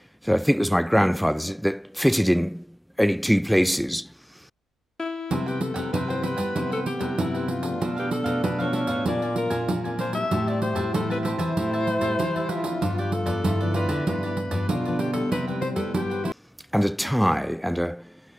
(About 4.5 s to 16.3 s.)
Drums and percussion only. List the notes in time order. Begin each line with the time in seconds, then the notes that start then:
5.31 pandeiro
5.48 pandeiro
5.61 pandeiro
5.76 pandeiro
5.94 pandeiro
6.10 pandeiro
6.23 pandeiro
6.38 pandeiro
6.56 pandeiro
6.72 pandeiro
6.86 pandeiro
7.01 pandeiro
7.18 pandeiro
7.35 pandeiro
7.48 pandeiro
7.63 pandeiro
7.82 pandeiro
7.98 pandeiro
8.11 pandeiro
8.26 pandeiro
8.44 pandeiro
8.60 pandeiro
8.73 pandeiro
8.87 pandeiro
9.06 pandeiro
9.22 pandeiro
9.36 pandeiro
9.51 pandeiro
9.69 pandeiro
9.85 pandeiro
9.99 pandeiro
10.13 pandeiro
10.31 pandeiro
10.48 pandeiro
10.62 pandeiro
10.76 pandeiro
10.94 pandeiro
11.11 pandeiro
11.25 pandeiro
11.39 pandeiro
11.57 pandeiro
11.74 pandeiro
11.87 pandeiro
12.01 pandeiro
12.19 pandeiro
12.36 pandeiro
12.49 pandeiro
12.64 pandeiro
12.82 pandeiro
12.98 pandeiro
13.12 pandeiro
13.26 pandeiro
13.44 pandeiro
13.61 pandeiro
13.74 pandeiro
13.89 pandeiro
14.07 pandeiro
14.23 pandeiro
14.37 pandeiro
14.51 pandeiro
14.69 pandeiro
14.85 pandeiro
14.99 pandeiro
15.14 pandeiro
15.32 pandeiro
15.48 pandeiro
15.62 pandeiro
15.76 pandeiro
15.94 pandeiro
16.11 pandeiro
16.25 pandeiro